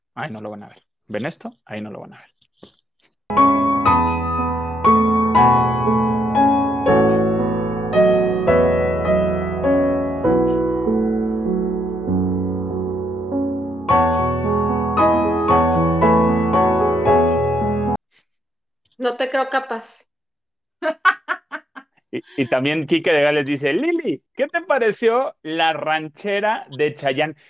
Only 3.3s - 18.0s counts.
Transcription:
3.30 3.84 E2 medium
3.30 3.89 B2 soft
3.30 3.90 G#3 soft
3.30 3.90 B3 soft
3.30 3.89 C#5 medium
3.30 3.90 E5 medium
3.30 3.89 G#5 medium
3.30 3.86 B5 medium
3.37 3.87 C#4 soft
3.37 3.87 C#6 medium
3.85 6.84 E2 medium
3.85 4.82 A5 medium
3.85 4.82 B5 medium
3.85 4.86 D#6 medium
4.38 5.17 B3 soft
4.84 5.67 A3 soft
4.84 5.36 C#6 medium
5.35 6.17 B2 medium
5.35 6.33 F#5 medium
5.35 6.33 G#5 medium
5.35 6.36 B5 loud
5.87 6.68 A3 soft
6.35 6.88 C#4 soft
6.35 6.87 G#5 medium
6.86 10.21 A1 medium
6.86 7.90 F#4 medium
6.86 7.89 A4 medium
6.86 7.93 C#5 medium
7.39 8.26 B3 soft
7.93 8.83 F#3 soft
7.93 8.49 D#5 medium
8.47 9.41 E2 soft
8.47 9.02 B4 medium
8.47 9.01 C#5 medium
8.47 9.06 E5 medium
9.05 10.01 F#3 soft
9.05 9.64 D#5 medium
9.64 10.25 C#4 soft
9.64 10.25 C#5 medium
10.24 13.86 B1 soft
10.24 12.04 E4 soft
10.24 12.04 F#4 soft
10.24 12.08 B4 medium
10.86 11.85 A3 soft
11.45 12.44 F#3 soft
12.07 13.06 F#2 soft
12.70 13.68 F#3 soft
13.32 13.90 C#4 soft
13.89 15.46 E2 medium
13.89 14.94 C#5 medium
13.89 14.94 F#5 medium
13.89 14.94 A5 medium
13.89 14.97 C#6 medium
14.18 14.61 B2 soft
14.44 14.87 G#3 soft
14.69 15.13 B3 soft
14.97 15.40 E4 soft
14.97 15.47 D#5 medium
14.97 15.47 G#5 medium
14.97 15.47 B5 medium
14.97 15.50 D#6 medium
15.24 15.50 G#4 soft
15.48 17.03 E2 medium
15.48 15.99 C#5 medium
15.48 15.99 F#5 medium
15.48 15.98 A5 medium
15.48 16.01 C#6 medium
15.76 16.18 E3 soft
16.01 16.44 A3 soft
16.01 16.51 B4 medium
16.01 16.51 E5 medium
16.01 16.51 G#5 medium
16.01 16.54 B5 medium
16.28 16.71 B3 soft
16.53 16.97 F#4 soft
16.53 17.03 C#5 medium
16.53 17.03 F#5 medium
16.53 17.04 A5 medium
16.53 17.07 C#6 medium
16.80 17.06 G#4 soft
17.05 17.96 E2 soft
17.05 17.96 G#4 medium
17.05 17.96 C#5 medium
17.05 17.96 E5 medium
17.05 17.96 G#5 medium
17.35 17.77 B2 soft
17.61 17.96 G#3 soft
17.87 17.96 B3 soft

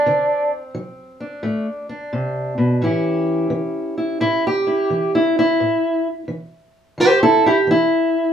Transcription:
0.00 0.50 D4 medium
0.06 0.70 D3 medium
0.06 1.42 C4 medium
0.75 1.39 F#3 medium
1.20 1.88 D4 soft
1.43 2.08 A2 medium
1.43 1.66 A3 soft
1.89 2.79 D4 soft
2.13 2.57 C3 medium
2.58 2.81 B2 medium
2.81 3.46 A2 medium
2.81 3.50 E3 soft
2.81 5.57 C#4 soft
2.81 3.97 E4 soft
2.81 4.45 G4 soft
3.50 4.15 E3 medium
3.98 4.20 E4 soft
4.20 4.85 A2 medium
4.20 4.44 E4 loud
4.47 5.15 G4 medium
4.67 5.15 E4 soft
4.90 5.55 E3 medium
5.15 5.37 E4 medium
5.39 6.07 E4 medium
5.60 6.24 A2 medium
6.28 6.93 E3 medium
6.98 7.63 E3 medium
6.98 7.22 G4 medium
6.98 7.22 C5 loud
7.23 7.45 E4 medium
7.23 7.45 A4 loud
7.46 7.57 E4 medium
7.46 7.69 G4 medium
7.67 8.32 E3 medium
7.67 8.33 E4 loud

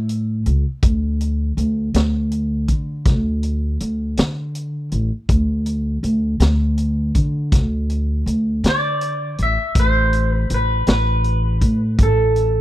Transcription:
0.00 0.42 A2 medium
0.09 closed hi-hat medium
0.46 0.63 C#2 medium
0.46 closed hi-hat soft
0.83 1.53 D2 medium
0.83 kick medium
0.83 closed hi-hat medium
1.21 closed hi-hat medium
1.57 1.91 D2 medium
1.57 closed hi-hat medium
1.94 2.65 D2 medium
1.94 snare medium
1.94 closed hi-hat medium
2.31 closed hi-hat medium
2.68 3.07 D3 medium
2.68 kick medium
2.68 closed hi-hat soft
3.05 3.76 D2 medium
3.05 kick medium
3.05 snare soft
3.05 closed hi-hat medium
3.43 closed hi-hat soft
3.80 4.15 D2 medium
3.80 closed hi-hat soft
4.17 4.88 D3 medium
4.17 snare medium
4.17 closed hi-hat medium
4.55 closed hi-hat medium
4.92 5.09 A1 medium
4.92 closed hi-hat soft
5.29 5.99 D2 medium
5.29 kick medium
5.29 closed hi-hat medium
5.66 closed hi-hat medium
6.03 6.37 D2 medium
6.03 closed hi-hat soft
6.40 7.11 D2 medium
6.40 snare medium
6.40 closed hi-hat medium
6.77 closed hi-hat medium
7.15 7.54 D3 medium
7.15 kick medium
7.15 closed hi-hat soft
7.52 8.23 D2 medium
7.52 kick loud
7.52 snare soft
7.52 closed hi-hat medium
7.90 closed hi-hat medium
8.26 8.61 D2 medium
8.26 closed hi-hat medium
8.64 9.34 D3 medium
8.64 snare medium
8.64 closed hi-hat medium
8.69 9.42 D5 medium
9.01 closed hi-hat medium
9.38 9.56 A1 medium
9.38 closed hi-hat soft
9.43 9.79 E5 medium
9.75 10.46 A1 medium
9.75 kick medium
9.75 closed hi-hat medium
9.80 10.32 C5 medium
10.13 closed hi-hat medium
10.32 10.54 B4 medium
10.50 10.84 A1 medium
10.50 closed hi-hat medium
10.54 10.90 B4 medium
10.87 11.58 A1 medium
10.87 snare medium
10.87 closed hi-hat medium
10.91 12.04 B4 medium
11.24 closed hi-hat soft
11.61 12.00 A2 medium
11.61 kick medium
11.61 closed hi-hat soft
11.98 12.61 A1 medium
11.98 kick loud
11.98 closed hi-hat medium
12.03 12.61 A4 medium
12.36 closed hi-hat soft

